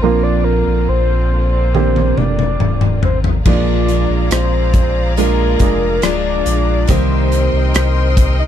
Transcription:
Already playing: string section C4 F4
0.02 sub bass A#1, upright piano A#2 F3 A#3 C4 D4 F4, string section D3 A#3, soft synth lead A#4
0.23 soft synth lead D5
0.44 soft synth lead A#4
0.67 sub bass A#1
0.88 sub bass A#1, soft synth lead C5
1.53 soft synth lead C5
1.74 upright piano A#3 C4 D4 G4, high tom
1.96 high tom
2.17 sub bass F1, soft synth lead D5, mid tom
2.39 mid tom
2.59 sub bass D1, mid tom
2.81 mid tom
3.02 sub bass G#1, soft synth lead C5, floor tom
3.24 floor tom
3.45 sub bass A#1, steel-string acoustic guitar A#2 F3 G#3 D4 F4, upright piano A#2 F3 G#3 A#3 D4 D#4, string section G#4 D5 F5 A#5, soft synth lead D5, kick, crash
3.53 upright piano F4
3.88 steel-string acoustic guitar G#3 D4 F4, closed hi-hat
4.10 sub bass A#1
4.31 sub bass A#1, soft synth lead C5, cross-stick, closed hi-hat
4.74 kick, closed hi-hat
5.16 steel-string acoustic guitar F3 G#3 D4 F4, upright piano G#3 A#3 D4 F4, soft synth lead A#4, closed hi-hat
5.59 sub bass F1, upright piano G#3 A#3 D4 G#4, kick, closed hi-hat
6.02 sub bass D1, steel-string acoustic guitar F3 G#3 D4 F4, soft synth lead D5, cross-stick, closed hi-hat
6.46 sub bass A#1, closed hi-hat
6.87 sub bass C2, steel-string acoustic guitar C3 D#3 A#3 C4 G4, upright piano C3 G3 A#3 C4 D#4 G4, string section A#4 D#5 G5 C6, soft synth lead C5, kick, closed hi-hat
7.32 closed hi-hat
7.53 sub bass C2
7.74 sub bass C2, soft synth lead C5, cross-stick, closed hi-hat
8.17 kick, closed hi-hat
8.40 soft synth lead D#5

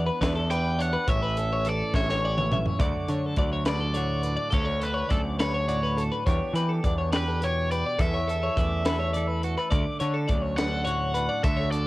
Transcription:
Already playing: clean electric guitar E3 B3 D4
0.06 clean electric guitar B4
0.21 picked electric bass E2, clean electric guitar D4 B4, kick, snare, closed hi-hat
0.36 clean electric guitar A4
0.50 clean electric guitar G4 B4, overdriven electric guitar G5, closed hi-hat
0.79 clean electric guitar D4 C#5, overdriven electric guitar F#5, closed hi-hat
0.93 clean electric guitar B4
1.06 picked electric bass A1, clean electric guitar A2 C#5, overdriven electric guitar E5, kick, closed hi-hat
1.22 clean electric guitar B4
1.37 clean electric guitar C#4 A4, closed hi-hat
1.53 clean electric guitar C#5
1.65 clean electric guitar E3 A4, closed hi-hat
1.69 overdriven electric guitar D5
1.94 picked electric bass A1, clean electric guitar C#4 E5, overdriven electric guitar C#5, kick, snare
2.09 clean electric guitar C#5, snare
2.23 clean electric guitar C#4 D5
2.38 clean electric guitar E4 C#5, mid tom
2.52 clean electric guitar C#4 E5, mid tom
2.66 clean electric guitar C#5, floor tom
2.79 picked electric bass D2, clean electric guitar D3 F#3 A3 D4 F#4 D5, kick, closed hi-hat
3.08 picked electric bass D3, clean electric guitar D4 C#5, closed hi-hat
3.26 clean electric guitar A4
3.36 picked electric bass D2, clean electric guitar F#3 A3 D5, kick, closed hi-hat
3.53 clean electric guitar C#5
3.65 clean electric guitar D4 B4, overdriven electric guitar D5, snare, closed hi-hat
3.80 clean electric guitar A4
3.94 clean electric guitar A2 F#4 C#5, closed hi-hat
4.23 clean electric guitar B4, closed hi-hat
4.27 clean electric guitar D4
4.37 clean electric guitar D5
4.50 picked electric bass D2, clean electric guitar D3 A4, overdriven electric guitar C#5, kick, closed hi-hat
4.65 clean electric guitar C#5
4.80 clean electric guitar D4 A4, overdriven electric guitar B4, closed hi-hat
4.94 clean electric guitar C#5
5.09 picked electric bass D2, clean electric guitar F#3 C#4 D5, overdriven electric guitar A4, kick, closed hi-hat
5.39 clean electric guitar D4 B4, overdriven electric guitar C#5, snare, closed hi-hat
5.54 clean electric guitar C#5
5.68 clean electric guitar A2 F#4 D5, closed hi-hat
5.83 clean electric guitar B4
5.97 clean electric guitar D4 A4, closed hi-hat
6.12 clean electric guitar B4
6.26 picked electric bass E2, clean electric guitar E3 B3 D4 G4 C#5, kick, closed hi-hat
6.54 picked electric bass E3, clean electric guitar G4 B4, closed hi-hat
6.69 clean electric guitar A4
6.84 picked electric bass E2, clean electric guitar B3 D4 D5, kick, closed hi-hat
6.98 clean electric guitar C#5
7.13 clean electric guitar G4 B4, snare, closed hi-hat
7.17 overdriven electric guitar B4
7.28 clean electric guitar A4
7.42 clean electric guitar B2 G4 C#5, overdriven electric guitar C#5, closed hi-hat
7.71 clean electric guitar G4 B4, overdriven electric guitar D5, closed hi-hat
7.86 clean electric guitar D5
7.99 picked electric bass E2, clean electric guitar E3 A4, overdriven electric guitar E5, kick, closed hi-hat
8.14 clean electric guitar C#5
8.27 clean electric guitar A4, closed hi-hat
8.43 clean electric guitar C#5
8.57 picked electric bass E2, clean electric guitar A3 C#4 D5, kick, closed hi-hat
8.85 clean electric guitar A4 B4, snare, closed hi-hat
9.00 clean electric guitar C#5
9.13 clean electric guitar E3 A4 D5, closed hi-hat
9.27 clean electric guitar B4
9.43 clean electric guitar F#4 A4, closed hi-hat
9.57 clean electric guitar A4 B4
9.70 picked electric bass D2, clean electric guitar D3 D5, kick, closed hi-hat
10.00 picked electric bass D3, clean electric guitar D4 C#5, closed hi-hat
10.14 clean electric guitar A4
10.28 picked electric bass D2, clean electric guitar D5, kick, closed hi-hat
10.32 clean electric guitar F#3 C#4
10.42 clean electric guitar C#5
10.57 clean electric guitar D4 B4, overdriven electric guitar F#5, snare, closed hi-hat
10.71 clean electric guitar A4
10.85 clean electric guitar A2 F#4 C#5, closed hi-hat
11.14 clean electric guitar D4 B4, closed hi-hat
11.29 clean electric guitar D5
11.43 picked electric bass D2, clean electric guitar D3 A4, overdriven electric guitar E5, kick, closed hi-hat
11.57 clean electric guitar C#5
11.71 clean electric guitar D4 A4, overdriven electric guitar D5, closed hi-hat

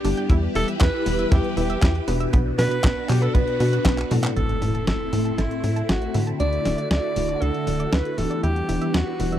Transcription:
Already playing: string machine B3 D4 G4
0.04 analog synth bass G1, tine electric piano G3 B3 E4 G4, synth arpeggio sound D4, open hi-hat
0.17 synth arpeggio sound G5, closed hi-hat
0.30 analog synth bass E2, string machine E3 E4 B4, synth arpeggio sound E4, kick, closed hi-hat
0.55 analog synth bass E1, tine electric piano G3 B3 E4 G4, synth arpeggio sound E4, alto saxophone A4, open hi-hat
0.68 synth arpeggio sound E5, closed hi-hat
0.81 analog synth bass E2, synth arpeggio sound E4, alto saxophone B4, kick, snare, clap, closed hi-hat
1.06 analog synth bass E1, tine electric piano G3 B3 E4 G4, synth arpeggio sound B3, open hi-hat
1.19 synth arpeggio sound E5, closed hi-hat
1.32 analog synth bass E2, synth arpeggio sound E4, alto saxophone G4, kick, snare, closed hi-hat
1.44 closed hi-hat
1.57 analog synth bass E1, tine electric piano G3 B3 E4 G4, synth arpeggio sound E4, alto saxophone G4, open hi-hat
1.70 synth arpeggio sound E5, closed hi-hat
1.82 analog synth bass E2, synth arpeggio sound E4, kick, snare, clap, closed hi-hat
1.95 closed hi-hat
2.08 analog synth bass E1, tine electric piano B2 B3 D4 F#4 B4, synth arpeggio sound B3, open hi-hat
2.20 synth arpeggio sound E5, closed hi-hat
2.33 analog synth bass B1, synth arpeggio sound B3, string machine B3 D4 F#4, kick, closed hi-hat
2.58 analog synth bass B2, tine electric piano B2 B3 D4 F#4 B4, synth arpeggio sound B3, alto saxophone B4, snare, open hi-hat
2.71 synth arpeggio sound B4, closed hi-hat
2.84 analog synth bass B1, synth arpeggio sound B3, kick, snare, clap, closed hi-hat
3.09 analog synth bass B2, tine electric piano B2 B3 D4 F#4 B4, synth arpeggio sound F#3, alto saxophone G4, clap, open hi-hat
3.22 alto saxophone A4, synth arpeggio sound B4, closed hi-hat
3.34 analog synth bass B1, synth arpeggio sound B3, alto saxophone B4, kick, closed hi-hat
3.48 closed hi-hat
3.60 analog synth bass B2, tine electric piano B2 B3 D4 F#4 B4, synth arpeggio sound B3, open hi-hat
3.73 synth arpeggio sound B4, closed hi-hat
3.85 analog synth bass B1, synth arpeggio sound B3, kick, snare, clap, closed hi-hat
3.98 clap, closed hi-hat
4.11 tine electric piano A2 A3 C4 E4 A4, analog synth bass B2, synth arpeggio sound F#3, open hi-hat
4.24 synth arpeggio sound B4, clap, closed hi-hat
4.36 analog synth bass A1, string machine A3 C4 E4, synth arpeggio sound A4, alto saxophone A4, closed hi-hat, impact
4.49 closed hi-hat
4.62 analog synth bass A2, tine electric piano A2 A3 C4 E4 A4, synth arpeggio sound A4, open hi-hat
4.75 synth arpeggio sound A5, closed hi-hat
4.87 analog synth bass A1, synth arpeggio sound A4, alto saxophone A4, snare, closed hi-hat
5.13 tine electric piano A2 A3 C4 E4 A4, analog synth bass A2, synth arpeggio sound E4, open hi-hat
5.25 synth arpeggio sound A5, closed hi-hat
5.38 analog synth bass A1, alto saxophone E4, synth arpeggio sound A4, snare, closed hi-hat
5.51 closed hi-hat
5.64 tine electric piano A2 A3 C4 E4 A4, analog synth bass A2, synth arpeggio sound A4, open hi-hat
5.76 synth arpeggio sound A5, closed hi-hat
5.89 analog synth bass A1, alto saxophone F#4, synth arpeggio sound A4, snare, closed hi-hat
6.02 closed hi-hat
6.14 analog synth bass A2, tine electric piano D3 A3 D4 E4 F#4, synth arpeggio sound E4, open hi-hat
6.27 synth arpeggio sound A5, closed hi-hat
6.40 analog synth bass D2, string machine D3 F#4, synth arpeggio sound D4, alto saxophone D5, closed hi-hat
6.53 closed hi-hat
6.65 analog synth bass D1, tine electric piano D3 A3 D4 E4 F#4, synth arpeggio sound D4, snare, open hi-hat
6.78 synth arpeggio sound D5, closed hi-hat
6.91 analog synth bass D2, synth arpeggio sound D4, alto saxophone D5, snare, closed hi-hat
7.16 analog synth bass D1, tine electric piano D3 A3 D4 E4 F#4, synth arpeggio sound A3, open hi-hat
7.29 synth arpeggio sound D5, closed hi-hat
7.42 analog synth bass D2, synth arpeggio sound D4, alto saxophone A4, closed hi-hat
7.54 closed hi-hat
7.67 analog synth bass D1, tine electric piano D3 A3 D4 E4 F#4, synth arpeggio sound D4, open hi-hat
7.80 synth arpeggio sound D5, closed hi-hat
7.92 analog synth bass D2, synth arpeggio sound D4, alto saxophone B4, snare, closed hi-hat
8.05 closed hi-hat
8.18 analog synth bass D1, tine electric piano E3 B3 D4 E4 G4, synth arpeggio sound A3, alto saxophone A4, open hi-hat
8.30 synth arpeggio sound D5, closed hi-hat
8.43 analog synth bass E2, string machine E3 G3 B3 D4, synth arpeggio sound E4, alto saxophone G4, closed hi-hat
8.56 closed hi-hat
8.69 analog synth bass E1, tine electric piano E3 B3 D4 E4 G4, synth arpeggio sound E4, open hi-hat
8.81 synth arpeggio sound E5, closed hi-hat
8.94 analog synth bass E2, synth arpeggio sound E4, alto saxophone F#4, snare, closed hi-hat
9.20 analog synth bass E1, tine electric piano E3 B3 D4 E4 G4, synth arpeggio sound B3, open hi-hat
9.32 synth arpeggio sound E5, closed hi-hat

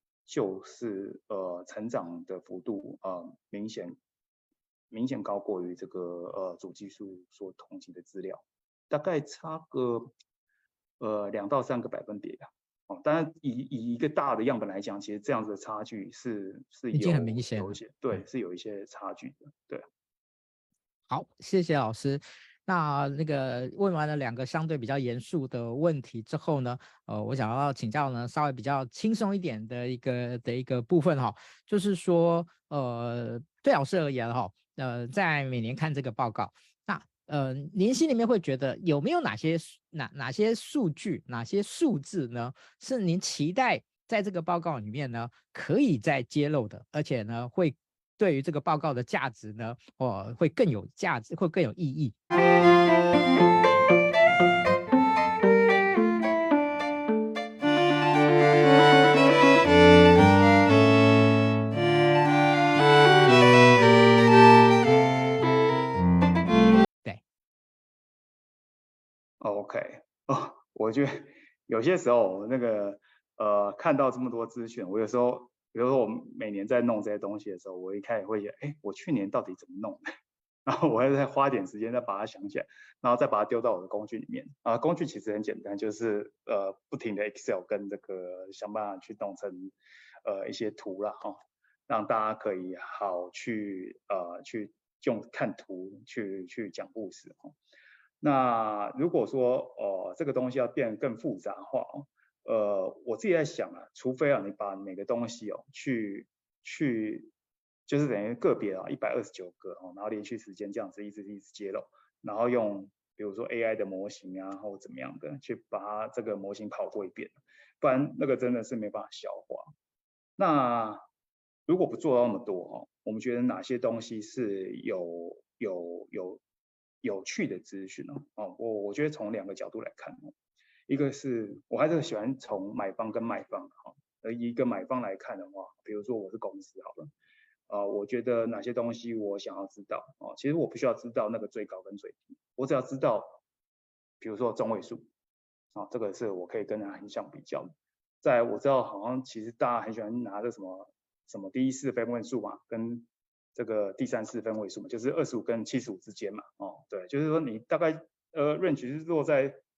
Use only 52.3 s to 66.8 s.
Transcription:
52.37 viola F3, cello G4, violin C5 A5
52.62 cello F4, violin F5 C6
52.88 cello E4, violin C5 A5
53.12 cello D4, violin F5 C6
53.27 cello C4
53.38 viola F3, cello A4
53.63 cello C5, violin D5 A5
53.88 viola F3, cello D5
54.13 violin D5 A5, cello E5
54.27 cello F5
54.40 viola F3
54.65 cello C5, violin D#5 C6
54.91 viola C4, cello A4
55.16 violin D#5 C6
55.42 viola G3, cello A#4
55.69 cello G4, violin D5 G5
55.96 viola A3, cello F4
56.22 cello E4, violin C#5 G5
56.51 cello D4, viola D4
56.80 violin D5 F5
57.09 viola A3
57.35 violin D5 F5
57.62 cello D3, viola D4, violin F4 D5
57.76 viola F4
57.90 viola D4
58.02 viola F4, violin A5
58.15 viola D4, violin A4 G5
58.28 viola F4
58.39 viola D4, violin F5
58.53 viola F4
58.64 viola C#4, violin F#5
58.79 viola E4
58.92 viola C#4
59.03 viola E4
59.16 viola C#4, violin B4 E5
59.29 viola E4, violin D5
59.41 viola C#4, violin E5
59.55 viola E4
59.67 cello F2, viola D4, violin A4 D5
60.05 violin A5
60.18 cello G2, viola D4, violin A#4 G5
60.42 violin F5
60.69 cello A2, viola C#4, violin A4 E5
61.74 cello D3, viola F4, violin D5
62.15 violin A5
62.28 viola D4, violin F4 G5
62.54 violin F5
62.79 cello D3, viola E4, violin A4 F#5
63.05 viola F#4, violin G4
63.29 cello B2, violin B4 E5
63.41 violin D5
63.53 violin E5
63.79 cello A#2, viola G4, violin A#4 D5
64.18 violin A#5
64.29 viola G4, violin A5
64.71 violin G5
64.84 cello C3, viola A4, violin A4 F5
65.41 cello C3, viola E4, violin A4
65.69 violin A#4
65.96 cello F2
66.21 violin D4 C5
66.35 violin E4
66.48 cello C2, viola A3, violin F4
66.73 violin G4 C5

